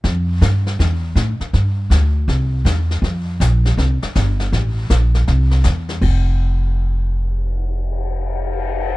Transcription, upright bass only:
X:1
M:4/4
L:1/8
Q:"Swing" 1/4=160
K:F
V:1 name="Upright bass" clef=bass
F,,2 G,,2 E,,2 A,, z | G,,2 D,,2 C,,2 E,,2 | F,,2 B,,,2 C,, z G,,,2 | A,,,2 B,,,2 C,,2 E,,2 |
F,,,8- | F,,,8 |]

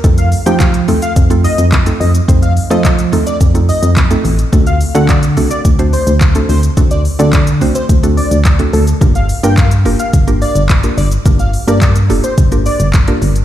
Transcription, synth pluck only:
X:1
M:4/4
L:1/16
Q:1/4=107
K:Gm
V:1 name="Synth pluck"
[A,CEFA]2 z [A,CEFG]2 z [A,CEFA]2 z [A,CEFA]3 z [A,CEFA]2 z | [A,CEFc]2 z [A,CEFA]2 z [A,CEFA]2 z [A,CEFA]3 z [A,CEFA]2 z | [A,CD^FA]2 z [A,CDFA]2 z [A,CDFA]2 z [A,CDFc]3 z [A,CDFA]2 z | [A,CD^FA]2 z [A,CDFA]2 z [A,CDFc]2 z [A,CDFA]3 z [A,CDFA]2 z |
[B,DFGB]2 z [B,DFGB]2 z [B,DFGB]2 z [B,DFGB]3 z [B,DFGB]2 z | [B,DFGB]2 z [B,DFGB]2 z [B,DFGA]2 z [B,DFGB]3 z [B,DFGB]2 z |]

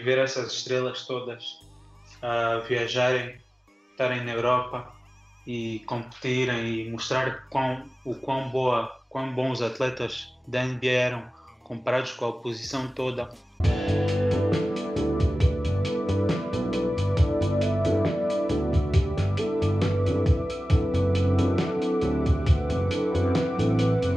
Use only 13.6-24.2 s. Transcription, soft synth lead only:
X:1
M:4/4
L:1/16
Q:"Swing 16ths" 1/4=68
K:G
V:1 name="Soft synth lead"
B4 A2 G2 B6 B2 | d2 e2 d2 F2 G2 A2 B3 z | B4 A2 G2 B6 B2 |]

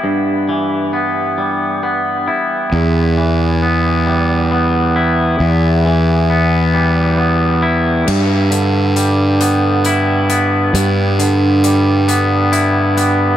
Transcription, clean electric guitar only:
X:1
M:6/8
L:1/8
Q:3/8=45
K:G
V:1 name="Clean electric guitar"
[G,,G,B,E] E, B, G, B, E | E,, E, B, G, B, E | E,, E, B, G, B, E | G,, D, G, B, E B, |
G,, D, G, B, E B, |]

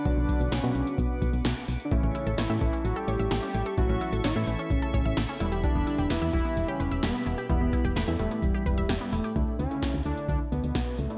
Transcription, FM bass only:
X:1
M:4/4
L:1/16
Q:1/4=129
K:D
V:1 name="FM bass" clef=bass
B,,, B,,, z B,,, B,,, B,, B,,, z B,,, z B,,, B,,, B,,, z B,,, z | A,,, A,,, z A,,, A,,, A,, A,,, z A,,, z A,,, A,,, A,,, z A,,, z | A,,, A,,, z A,,, A,,, A,, A,,, z A,,, z A,,, A,,, A,,, z E,,,2- | E,,, E,,, z E,,, E,,, E,, E,,, z E,,, z E,,, E,,, E,,, z E,,, z |
E,,, E,,, z E,,, E,,, E,, E,,, z E,,, z E,,, E,,, E,,, z E,,, z | D,, z D,, z2 D,, D,, z D,, z D,, D,, B,,, z C,, z |]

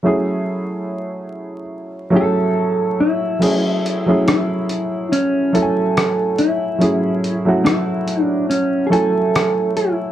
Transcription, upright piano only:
X:1
M:4/4
L:1/16
Q:"Swing 16ths" 1/4=71
K:F#m
V:1 name="Upright piano"
[F,A,CEG]6- [F,A,CEG] z3 [F,A,CEGA]4- [F,A,CEGA] z | [F,A,CEG]3 [F,A,CEG]6 z [F,A,CEFg]4- [F,A,CEFg] z | [F,A,CEG]3 [F,A,CEF]6 z [F,A,CEg]4- [F,A,CEg] z |]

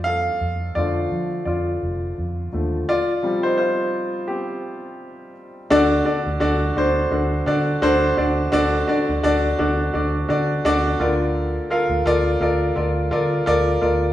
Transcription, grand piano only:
X:1
M:4/4
L:1/16
Q:"Swing 16ths" 1/4=85
K:Dphr
V:1 name="Grand piano"
[Af]4 [Fd]4 [Fd]6 z2 | [Fd]3 [Ec] [Fc]4 [CG]6 z2 | [D^FAd]2 [DFAd]2 [DFAd]2 [DFAc]2 [DFAc]2 [DFAd]2 [DFAc]2 [DFAd]2 | [D^FAd]2 [DFAd]2 [DFAd]2 [DFAd]2 [DFAd]2 [DFAd]2 [DFAd]2 [=FABd]2- |
[FABd]2 [FABf]2 [FABd]2 [FABd]2 [FABd]2 [FABd]2 [FABd]2 [FABd]2 |]
V:2 name="Grand piano" clef=bass
z4 [D,F,A,]2 z8 [D,F,A,]2 | z2 [C,F,G,]12- [C,F,G,]2 | D,6 z8 z2 | D,6 z8 D,2- |
D,4 z12 |]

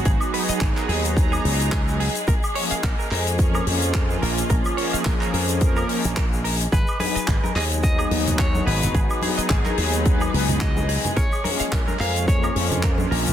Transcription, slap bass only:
X:1
M:4/4
L:1/16
Q:"Swing 16ths" 1/4=108
K:G#dor
V:1 name="Slap bass" clef=bass
G,,, z3 G,,, z D,,3 z C,,4 z2 | A,,, z3 A,,, z E,,3 z E,,3 z A,,, z | A,,, z3 A,,, z E,,3 z2 A,,,4 z | G,,, z3 G,,, z D,,3 z D,,3 z G,,, z |
G,,, z3 G,,, z D,,3 z C,,4 z2 | A,,, z3 A,,, z E,,3 z E,,3 z A,,, z |]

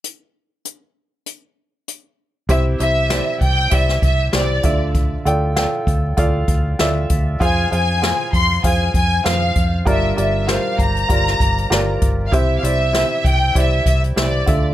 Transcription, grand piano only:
X:1
M:4/4
L:1/8
Q:"Swing 16ths" 1/4=98
K:Cmix
V:1 name="Grand piano"
z8 | [EGce] [EGce] [EGcd] z [EGcd] z [EGcd] [FAde]- | [FAde] [FAdg] [FAdg] z [FAdf] z [FAde] z | [F_Acf] [FAcf] [FAcf] z [FAcf] z [FAcf] z |
[FGBd] [FGBd] [FGBc] z [FGBd] z [FGBd] z | [EGce] [EGcd] [EGce] z [EGcd] z [EGce] [FAde] |]
V:2 name="Grand piano" clef=bass
z8 | C,3 z4 D,- | D,2 z6 | z8 |
G,,3 z4 z | C,3 z4 D, |]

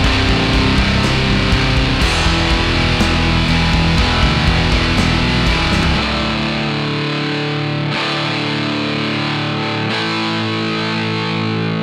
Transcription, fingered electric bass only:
X:1
M:4/4
L:1/8
Q:1/4=122
K:Dmix
V:1 name="Fingered electric bass" clef=bass
C,,, A,,, C,,, C,,, C,,, G,,, G,,, ^D,,, | E,,, E,,, E,,,2 E,,,2 E,,, E,,, | E,,, D,, E,,, E,,, E,,, B,,, B,,,, C,,, | z8 |
z8 | z8 |]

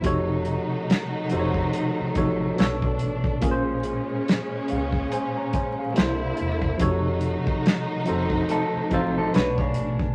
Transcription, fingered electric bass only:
X:1
M:4/4
L:1/16
Q:"Swing 16ths" 1/4=71
K:Fphr
V:1 name="Fingered electric bass" clef=bass
F,,,3 z3 F,,,2 z2 =A,,,2 =B,,, B,,, A,,,2 | B,,,3 z3 D,,2 z4 C,,2 =E,,,2 | F,,,3 z3 F,,,2 z2 =A,,,2 =B,,, B,,, A,,,2 |]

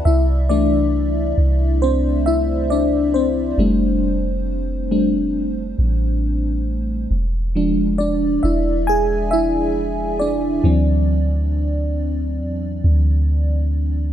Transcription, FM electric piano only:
X:1
M:4/4
L:1/16
Q:1/4=68
K:Clyd
V:1 name="FM electric piano"
[Ee]2 [Dd]6 [Cc]2 [Ee]2 [Dd]2 [Cc]2- | [Cc]4 z12 | z4 [Dd]2 [Ee]2 [^G^g]2 [Ee]4 [Dd]2- | [Dd]2 z12 z2 |]
V:2 name="FM electric piano"
d z [E,A,D]6 z8 | [G,A,D]6 [G,A,D]2 z8 | z2 [=F,^G,D]2 z12 | [E,F,C]6 z8 z2 |]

